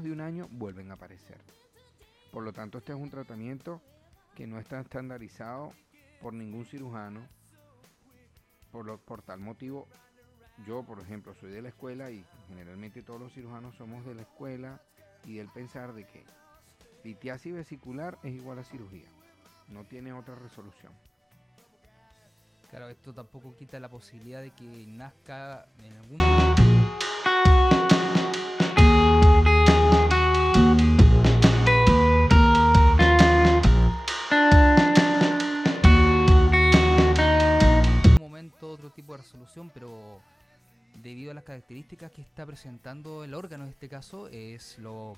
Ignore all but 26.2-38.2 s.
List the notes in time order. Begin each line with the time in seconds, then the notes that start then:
Already playing: D#2 F#4
26.38 snare
26.57 A#1, ride
27.01 ride
27.26 F#4
27.45 kick, ride
27.71 snare
27.89 snare, ride
28.15 snare
28.34 ride
28.60 snare
28.77 D#2 G#4, kick, ride
29.22 kick, ride
29.46 G#4
29.66 snare, ride
29.92 snare
30.11 F#4, ride
30.34 ride
30.54 D#2, ride
30.79 ride
30.99 A#1, kick, ride
31.25 snare
31.42 snare, ride
31.67 B4, ride
31.87 D#2, ride
32.31 D#2 A#4, kick, ride
32.55 ride
32.75 kick, ride
32.99 F4, snare
33.19 snare, ride
33.45 snare
33.63 A#1, ride
34.08 ride
34.31 D4
34.51 kick, ride
34.77 snare
34.95 snare, ride
35.21 snare
35.40 ride
35.66 snare
35.84 D#2 F#4, kick, ride
36.28 kick, ride
36.54 F#4
36.72 snare, ride
36.98 snare
37.16 D#4, ride
37.40 ride
37.60 A#1, ride
37.84 ride
38.04 A#1, kick, ride